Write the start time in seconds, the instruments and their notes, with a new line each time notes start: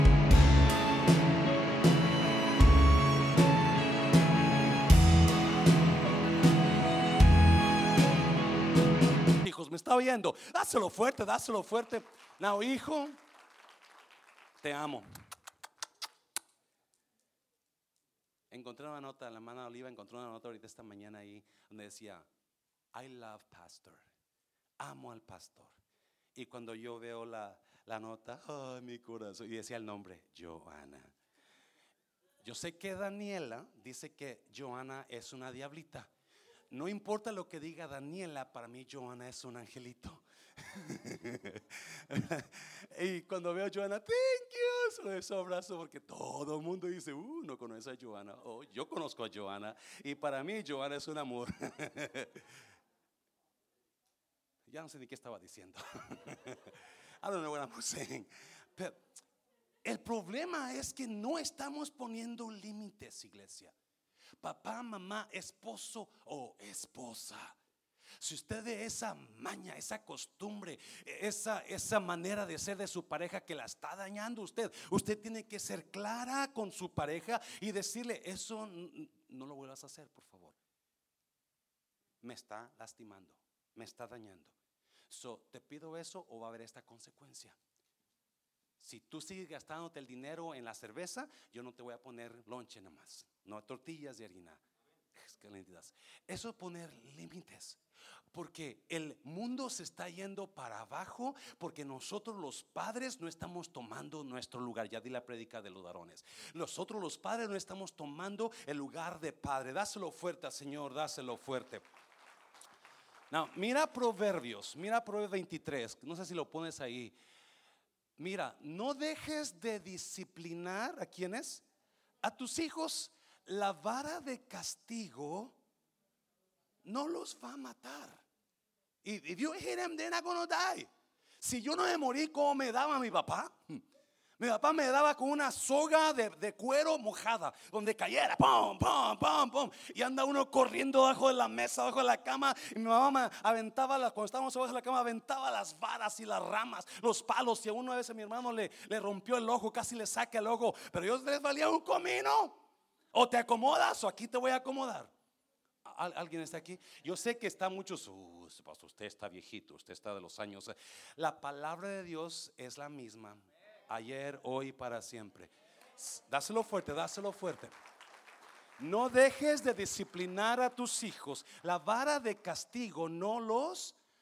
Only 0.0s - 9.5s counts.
Already playing: overdriven electric guitar C#3 G#3 C#4 E4, clean electric guitar G#3 B3 G#4, ambient pad B4 E5 B5, felt piano B4
0.05 kick
0.10 overdriven electric guitar G#3 C#4 E4
0.29 fingered electric bass C#2, overdriven electric guitar C#3 A3 C#4 E4, clean electric guitar C#3, ambient pad A3 C#6, violin A5, kick, crash
0.50 overdriven electric guitar A3 C#4 E4
0.67 overdriven electric guitar C#3 A3 C#4 E4, clean electric guitar G#4, ride
0.87 overdriven electric guitar A3 C#4 E4
1.06 overdriven electric guitar C#3 A3 C#4 E4, clean electric guitar C#4, snare, ride
1.25 overdriven electric guitar A3 C#4 E4
1.43 overdriven electric guitar C#3 A3 C#4 E4, clean electric guitar G#4, felt piano C#5
1.63 overdriven electric guitar A3 C#4 E4
1.83 clean electric guitar A3, violin B5, snare, ride
2.01 overdriven electric guitar A3 C#4 E4
2.21 overdriven electric guitar C#3 A3 C#4 E4, clean electric guitar C#4, felt piano E5
2.39 overdriven electric guitar A3 C#4 E4
2.58 fingered electric bass C#2, overdriven electric guitar C#3 A3 C#4 E4, clean electric guitar C#3, violin C#6, kick, ride
2.77 overdriven electric guitar A3 C#4 E4
2.97 overdriven electric guitar C#3 A3 C#4 E4
3.16 overdriven electric guitar A3 C#4 E4
3.34 overdriven electric guitar C#3 A3 C#4 E4, clean electric guitar C#4, felt piano C#5, snare, ride
3.39 violin A5
3.55 overdriven electric guitar A3 C#4 E4
3.74 overdriven electric guitar C#3 A3 C#4 E4, clean electric guitar G#4, violin E5
3.93 overdriven electric guitar A3 C#4 E4
4.13 clean electric guitar A3, violin G#5, snare, ride
4.31 overdriven electric guitar A3 C#4 E4
4.49 overdriven electric guitar C#3 A3 C#4 E4, clean electric guitar C#4
4.70 overdriven electric guitar A3 C#4 E4
4.90 fingered electric bass E2, clean electric guitar E2, overdriven electric guitar E3 G#3 B3 E4, ambient pad G#4 F#5 B5, violin F#5, kick, crash
5.08 overdriven electric guitar G#3 B3 E4
5.27 overdriven electric guitar E3 G#3 B3 E4, clean electric guitar F#4, felt piano B4, ride
5.47 overdriven electric guitar G#3 B3 E4
5.65 overdriven electric guitar E3 G#3 B3 E4, clean electric guitar B3, snare, ride
5.85 overdriven electric guitar G#3 B3 E4
6.04 overdriven electric guitar E3 G#3 B3 E4, clean electric guitar F#4, felt piano D5
6.23 overdriven electric guitar G#3 B3 E4
6.43 clean electric guitar G#3, violin F#5, snare, ride
6.61 overdriven electric guitar G#3 B3 E4
6.79 overdriven electric guitar E3 G#3 B3 E4, clean electric guitar B3
6.84 felt piano E5
7.00 overdriven electric guitar G#3 B3 E4
7.17 fingered electric bass E2, clean electric guitar E2, overdriven electric guitar E3 G#3 B3 E4, violin G#5, kick, ride
7.22 ambient pad C#6
7.38 overdriven electric guitar G#3 B3 E4
7.57 overdriven electric guitar E3 G#3 B3 E4, clean electric guitar F#4
7.76 overdriven electric guitar G#3 B3 E4
7.96 overdriven electric guitar E3 G#3 B3 E4, clean electric guitar B3, felt piano C#5, snare, ride
8.16 overdriven electric guitar G#3 B3 E4
8.35 overdriven electric guitar E3 G#3 B3 E4, clean electric guitar F#4
8.54 overdriven electric guitar G#3 B3 E4
8.75 clean electric guitar G#3, felt piano B4, snare
8.93 overdriven electric guitar G#3 B3 E4
9.01 snare
9.14 overdriven electric guitar E3 G#3 B3 E4, clean electric guitar B3
9.27 snare
9.33 overdriven electric guitar G#3 B3 E4